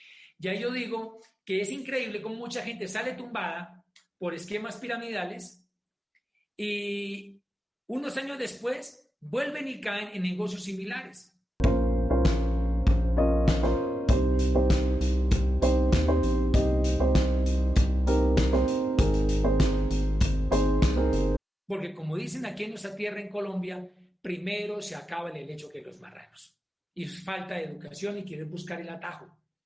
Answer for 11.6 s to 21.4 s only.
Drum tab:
HH |----------------|x-x-x-x-x-x-x-x-|x-x-x-x-x-x-x-x-|xxx-x-x-x-x-x-x-|
SD |----o-------oo--|----o-------o---|----o-------oo--|----o-------o---|
BD |o---o---o---o---|o---o---o---o---|o---o---o---o---|o---o---o---o---|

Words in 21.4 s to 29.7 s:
Porque como dicen aquí en nuestra tierra, en Colombia, primero se acaba el hecho que los marranos. Y falta de educación y quieren buscar el atajo.